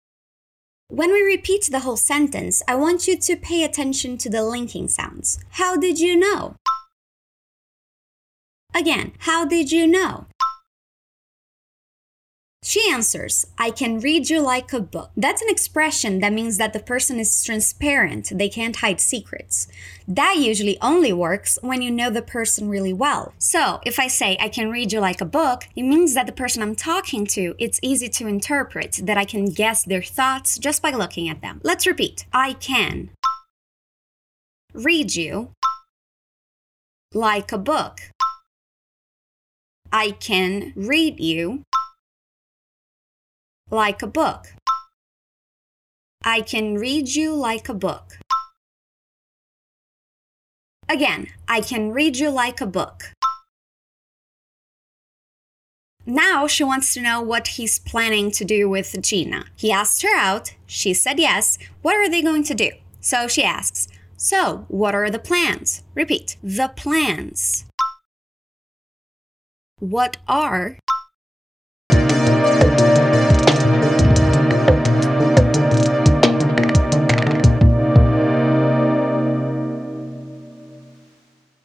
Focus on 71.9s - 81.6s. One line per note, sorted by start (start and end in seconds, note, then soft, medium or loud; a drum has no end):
71.90 72.02 A#2 medium
71.90 77.57 C3 medium
71.90 77.57 A#3 medium
71.90 77.57 D#4 medium
71.90 77.57 D5 medium
71.90 77.62 D5 medium
71.90 kick loud
71.90 closed hi-hat soft
72.09 72.15 D3 medium
72.09 finger snap soft
72.09 closed hi-hat medium
72.27 72.37 A#2 medium
72.27 closed hi-hat soft
72.61 72.76 D3 medium
72.61 kick loud
72.61 closed hi-hat soft
72.61 percussion blips medium
72.78 72.88 A#2 medium
72.78 closed hi-hat medium
72.96 73.02 D3 medium
72.96 closed hi-hat soft
73.13 73.23 A#2 medium
73.30 kick loud
73.30 closed hi-hat soft
73.34 closed hi-hat soft
73.39 closed hi-hat soft
73.43 closed hi-hat soft
73.47 73.62 D3 medium
73.47 snare loud
73.47 closed hi-hat medium
73.52 closed hi-hat soft
73.56 closed hi-hat soft
73.60 closed hi-hat soft
73.65 73.75 A#2 medium
73.82 73.88 D3 medium
73.99 74.09 A#2 medium
73.99 kick loud
73.99 closed hi-hat medium
74.05 kick medium
74.11 kick medium
74.16 kick medium
74.16 closed hi-hat medium
74.22 kick soft
74.28 kick soft
74.34 74.49 D3 medium
74.34 closed hi-hat soft
74.51 74.61 A#2 medium
74.51 finger snap soft
74.68 74.74 D3 medium
74.68 kick loud
74.68 percussion blips medium
74.85 74.95 A#2 medium
74.85 finger snap soft
74.85 closed hi-hat medium
75.02 closed hi-hat soft
75.02 cabasa medium
75.20 75.35 D3 medium
75.37 75.47 A#2 medium
75.37 kick loud
75.37 closed hi-hat medium
75.37 percussion blips medium
75.54 75.60 D3 medium
75.54 closed hi-hat medium
75.71 75.81 A#2 medium
75.71 closed hi-hat soft
75.74 closed hi-hat soft
75.77 closed hi-hat soft
75.80 closed hi-hat soft
75.83 closed hi-hat soft
75.86 closed hi-hat soft
76.06 76.21 D3 medium
76.06 kick loud
76.06 closed hi-hat medium
76.23 76.33 A#2 medium
76.23 snare loud
76.23 closed hi-hat medium
76.40 76.46 D3 medium
76.40 closed hi-hat soft
76.58 76.68 A#2 medium
76.58 finger snap medium
76.63 finger snap soft
76.69 finger snap soft
76.75 kick loud
76.75 closed hi-hat medium
76.92 77.07 D3 medium
76.92 closed hi-hat medium
77.09 77.19 A#2 medium
77.09 finger snap medium
77.09 closed hi-hat soft
77.14 finger snap soft
77.18 finger snap soft
77.22 finger snap soft
77.27 77.33 D3 medium
77.27 finger snap soft
77.31 finger snap soft
77.35 finger snap soft
77.40 finger snap soft
77.44 77.54 A#2 medium
77.44 kick loud
77.44 closed hi-hat medium
77.61 77.80 A#2 medium
77.61 80.77 C3 medium
77.61 80.77 A#3 medium
77.61 80.77 D#4 medium
77.61 80.77 D5 medium
77.61 kick loud
77.96 78.15 A#2 medium
77.96 kick loud